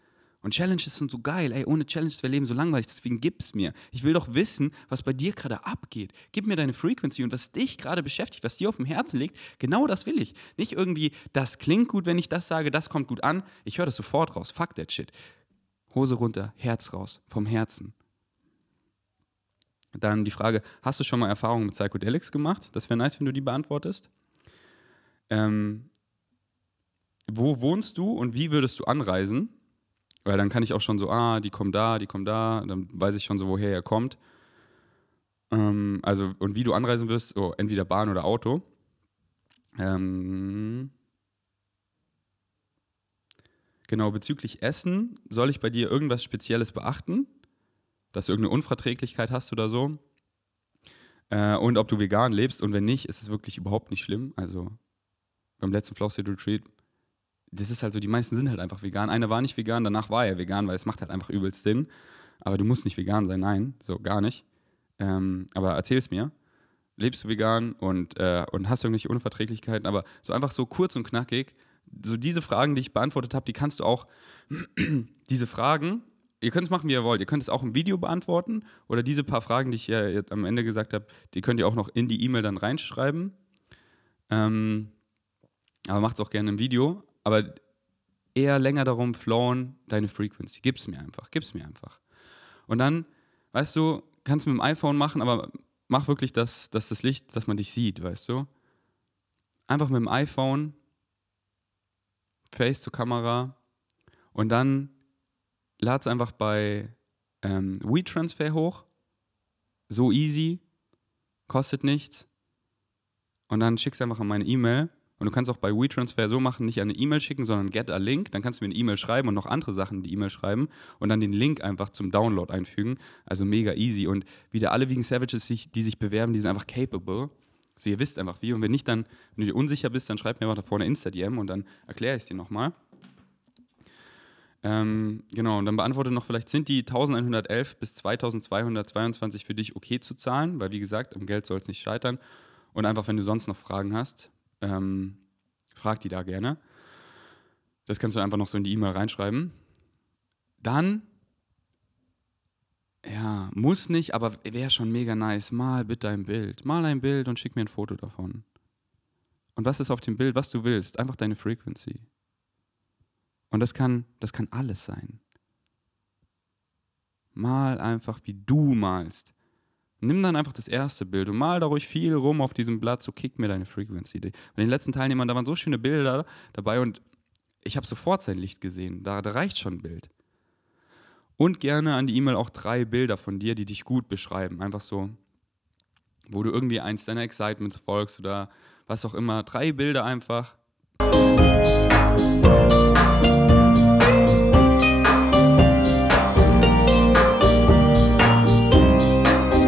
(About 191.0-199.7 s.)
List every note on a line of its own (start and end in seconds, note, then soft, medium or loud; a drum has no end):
191.00 191.12 G#3 medium
191.00 191.11 C4 medium
191.00 191.12 C4 medium
191.00 191.11 D#4 medium
191.00 191.12 G#4 medium
191.00 192.41 C5 medium
191.00 192.46 C5 medium
191.00 191.12 D5 loud
191.00 192.41 G#5 medium
191.11 191.39 C2 medium
191.11 191.37 G#3 soft
191.11 191.33 C4 medium
191.11 191.38 C4 soft
191.11 191.33 D#4 medium
191.11 191.38 D#4 medium
191.11 191.38 G#4 medium
191.11 191.34 G#4 medium
191.11 191.37 C5 medium
191.11 191.34 D#5 medium
191.11 tambourine medium
191.37 191.60 G#1 medium
191.37 191.91 G#2 medium
191.37 191.91 D#3 medium
191.37 191.88 G#3 medium
191.37 192.23 C4 medium
191.37 191.89 C4 medium
191.37 192.23 D#4 medium
191.37 191.90 D#4 medium
191.37 192.24 G#4 medium
191.37 191.91 G#4 medium
191.37 192.13 D#5 medium
191.37 192.24 F5 medium
191.37 kick loud
191.64 191.87 G#1 medium
191.64 tambourine medium
191.89 192.13 G#1 medium
191.89 192.17 G#3 medium
191.89 192.17 C4 medium
191.89 192.16 D#4 medium
191.89 192.15 G#4 medium
191.89 clap loud
191.89 clap medium
192.16 192.39 G1 medium
192.16 192.42 G#3 soft
192.16 192.43 C4 soft
192.16 192.43 D#4 medium
192.16 192.43 G#4 soft
192.16 tambourine medium
192.42 193.19 A#1 loud
192.42 192.96 A#2 medium
192.42 193.48 D3 medium
192.42 192.93 F3 medium
192.42 193.08 A#3 medium
192.42 192.94 A#3 medium
192.42 193.08 D4 medium
192.42 192.96 D4 medium
192.42 193.08 F4 medium
192.42 192.96 A#4 medium
192.42 194.52 A#4 medium
192.42 192.70 C5 medium
192.42 192.51 C#5 medium
192.42 194.52 D5 medium
192.42 194.52 F5 medium
192.42 198.69 D6 medium
192.42 kick loud
192.51 193.12 D5 medium
192.70 193.24 D5 medium
192.70 tambourine medium
192.95 193.22 F3 medium
192.95 193.21 A#3 medium
192.95 193.21 D4 medium
192.95 193.20 A#4 medium
192.95 clap loud
192.95 clap medium
193.21 193.44 D2 medium
193.21 193.47 F3 soft
193.21 193.44 A#3 medium
193.21 193.48 A#3 medium
193.21 193.44 D4 medium
193.21 193.48 D4 medium
193.21 193.44 F4 medium
193.21 193.48 A#4 medium
193.21 193.44 D5 medium
193.21 193.49 F5 medium
193.21 tambourine medium
193.47 193.70 A#1 medium
193.47 194.01 A#2 medium
193.47 194.52 D3 medium
193.47 193.99 F3 medium
193.47 194.33 A#3 medium
193.47 194.00 A#3 medium
193.47 194.33 D4 medium
193.47 194.02 D4 medium
193.47 194.34 F4 medium
193.47 194.01 A#4 medium
193.47 194.34 D5 medium
193.47 194.03 D5 medium
193.47 kick loud
193.75 193.97 A#1 medium
193.75 tambourine medium
194.01 194.28 A#1 medium
194.01 194.27 F3 medium
194.01 194.27 A#3 medium
194.01 194.26 D4 medium
194.01 194.26 A#4 medium
194.01 194.56 C5 medium
194.01 clap loud
194.01 clap medium
194.27 194.50 G#1 medium
194.27 194.53 F3 soft
194.27 194.54 A#3 soft
194.27 194.53 D4 soft
194.27 194.54 A#4 soft
194.27 tambourine medium
194.52 195.28 C2 loud
194.52 195.06 C3 medium
194.52 195.05 G3 medium
194.52 195.17 C4 medium
194.52 195.05 C4 medium
194.52 195.07 D4 medium
194.52 195.18 G4 medium
194.52 195.07 G4 medium
194.52 196.35 C5 medium
194.52 195.18 C5 medium
194.52 194.81 D5 medium
194.52 199.68 G5 medium
194.52 kick loud
194.79 195.30 D#5 loud
194.79 tambourine medium
195.05 195.32 G3 medium
195.05 195.32 C4 medium
195.05 195.32 D4 medium
195.05 195.31 G4 medium
195.05 clap loud
195.05 clap medium
195.31 195.54 D2 loud
195.31 195.53 C4 medium
195.31 195.58 C4 soft
195.31 195.54 D4 medium
195.31 195.58 D4 medium
195.31 195.58 G4 medium
195.31 195.54 G4 medium
195.31 195.59 D5 medium
195.31 195.55 D5 medium
195.31 tambourine medium
195.57 195.80 C2 medium
195.57 196.11 C3 medium
195.57 196.09 G3 medium
195.57 196.37 C4 medium
195.57 196.09 C4 medium
195.57 196.37 D4 medium
195.57 196.11 D4 medium
195.57 196.36 G4 medium
195.57 196.12 G4 medium
195.57 196.36 D5 medium
195.57 196.34 F5 medium
195.57 kick medium
195.85 196.07 C2 medium
195.85 tambourine medium
196.10 196.33 C2 medium
196.10 196.37 G3 medium
196.10 196.37 C4 medium
196.10 196.35 D4 medium
196.10 196.34 G4 medium
196.10 clap loud
196.10 clap medium
196.36 197.23 A#1 medium
196.36 196.61 G3 soft
196.36 197.21 A#3 medium
196.36 196.61 A#3 soft
196.36 196.62 D4 medium
196.36 197.22 D#4 medium
196.36 196.62 G4 medium
196.36 197.22 G4 medium
196.36 198.70 A#4 medium
196.36 197.22 D5 medium
196.36 kick loud
196.36 tambourine medium
196.62 197.15 A#2 medium
196.62 197.19 D#3 medium
196.62 197.14 G3 medium
196.62 197.14 A#3 medium
196.62 197.15 D4 medium
196.62 197.16 G4 medium
196.62 196.87 A#4 loud
196.88 197.37 C5 loud
196.88 tambourine medium
197.15 197.42 G3 medium
197.15 197.40 G4 medium
197.15 clap medium
197.15 clap loud
197.41 197.63 A#1 loud
197.41 197.67 G3 soft
197.41 197.63 A#3 medium
197.41 197.68 A#3 medium
197.41 197.68 D4 medium
197.41 197.64 D#4 medium
197.41 197.68 G4 medium
197.41 197.64 G4 medium
197.41 198.19 D5 loud
197.41 197.64 D5 medium
197.41 tambourine medium
197.66 197.90 D2 medium
197.66 198.20 A#2 medium
197.66 198.23 D#3 medium
197.66 198.18 G3 medium
197.66 198.52 A#3 medium
197.66 198.19 A#3 medium
197.66 198.19 D4 medium
197.66 198.52 D#4 medium
197.66 198.53 G4 medium
197.66 198.21 G4 medium
197.66 198.53 D5 medium
197.66 kick loud
197.94 198.16 A#1 loud
197.94 tambourine medium
198.19 198.43 A#1 loud
198.19 198.46 G3 medium
198.19 198.46 A#3 medium
198.19 198.45 D4 medium
198.19 198.45 G4 medium
198.19 198.69 A#4 medium
198.19 clap loud
198.19 clap medium
198.46 198.69 A#1 loud
198.46 198.72 G3 soft
198.46 198.73 A#3 soft
198.46 198.73 D4 soft
198.46 198.73 G4 medium
198.46 tambourine medium
198.72 199.48 C2 loud
198.72 199.25 C3 medium
198.72 199.24 G3 medium
198.72 199.37 C4 medium
198.72 199.24 C4 medium
198.72 199.38 D#4 medium
198.72 199.25 D#4 medium
198.72 199.38 G4 medium
198.72 199.26 G4 medium
198.72 199.68 C5 medium
198.72 199.38 D#5 medium
198.72 199.68 D#6 medium
198.72 kick loud
198.99 tambourine medium
199.25 199.52 G3 medium
199.25 199.52 C4 medium
199.25 199.52 D#4 medium
199.25 199.51 G4 medium
199.25 clap loud
199.25 clap medium
199.50 199.68 D#2 medium
199.50 199.68 C4 medium
199.50 199.68 D#4 medium
199.50 199.68 G4 medium
199.50 199.68 D#5 medium
199.50 tambourine medium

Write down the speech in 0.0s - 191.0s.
Und Challenges sind so geil, ey, ohne Challenges wäre Leben so langweilig, deswegen gib's mir. Ich will doch wissen, was bei dir gerade abgeht. Gib mir deine Frequency und was dich gerade beschäftigt, was dir auf dem Herzen liegt, genau das will ich. Nicht irgendwie, das klingt gut, wenn ich das sage, das kommt gut an. Ich höre das sofort raus. Fuck that shit. Hose runter, Herz raus, vom Herzen. Dann die Frage, hast du schon mal Erfahrungen mit Psychedelics gemacht? Das wäre nice, wenn du die beantwortest. Ähm, wo wohnst du und wie würdest du anreisen? Weil dann kann ich auch schon so, ah, die kommen da, die kommen da, dann weiß ich schon so, woher er kommt. Ähm, also, und wie du anreisen wirst, so entweder Bahn oder Auto. Ähm, Genau, bezüglich Essen, soll ich bei dir irgendwas Spezielles beachten? Dass du irgendeine Unverträglichkeit hast oder so? Äh, und ob du vegan lebst und wenn nicht, ist es wirklich überhaupt nicht schlimm. Also beim letzten Flow State Retreat, das ist halt so, die meisten sind halt einfach vegan. Einer war nicht vegan, danach war er vegan, weil es macht halt einfach übelst Sinn. Aber du musst nicht vegan sein, nein, so gar nicht. Ähm, aber erzähl es mir. Lebst du vegan und, äh, und hast irgendwelche Unverträglichkeiten? Aber so einfach so kurz und knackig, so diese Fragen, die ich beantwortet habe, die kannst du auch, diese Fragen, ihr könnt es machen, wie ihr wollt. Ihr könnt es auch im Video beantworten oder diese paar Fragen, die ich ja am Ende gesagt habe, die könnt ihr auch noch in die E-Mail dann reinschreiben. Ähm, aber macht es auch gerne im Video. Aber eher länger darum flown, deine Frequency. Gib's mir einfach, gib's mir einfach. Und dann, weißt du, kannst du mit dem iPhone machen, aber mach wirklich das, dass das Licht, dass man dich sieht, weißt du? Einfach mit dem iPhone Face zur Kamera und dann lad es einfach bei ähm, WeTransfer hoch. So easy, kostet nichts. Und dann schickst du einfach an meine E-Mail. Und du kannst auch bei WeTransfer so machen, nicht eine E-Mail schicken, sondern get a link. Dann kannst du mir eine E-Mail schreiben und noch andere Sachen in die E-Mail schreiben und dann den Link einfach zum Download einfügen. Also mega easy. Und wieder alle Vegan Savages, die sich bewerben, die sind einfach capable. So, ihr wisst einfach wie. Und wenn nicht, dann, wenn du dir unsicher bist, dann schreib mir einfach da vorne Insta-DM und dann erkläre ich es dir nochmal. Ähm, genau, und dann beantworte noch, vielleicht sind die 1111 bis 2222 für dich okay zu zahlen, weil wie gesagt, am Geld soll es nicht scheitern. Und einfach, wenn du sonst noch Fragen hast, ähm, frag die da gerne. Das kannst du einfach noch so in die E-Mail reinschreiben. Dann ja, muss nicht, aber wäre schon mega nice. Mal bitte ein Bild. Mal ein Bild und schick mir ein Foto davon. Und was ist auf dem Bild, was du willst? Einfach deine Frequency. Und das kann, das kann alles sein. Mal einfach, wie du malst. Nimm dann einfach das erste Bild und mal da ruhig viel rum auf diesem Blatt, so kick mir deine Frequency. Bei den letzten Teilnehmern, da waren so schöne Bilder dabei und ich habe sofort sein Licht gesehen. Da, da reicht schon ein Bild. Und gerne an die E-Mail auch drei Bilder von dir, die dich gut beschreiben. Einfach so, wo du irgendwie eins deiner Excitements folgst oder was auch immer. Drei Bilder einfach,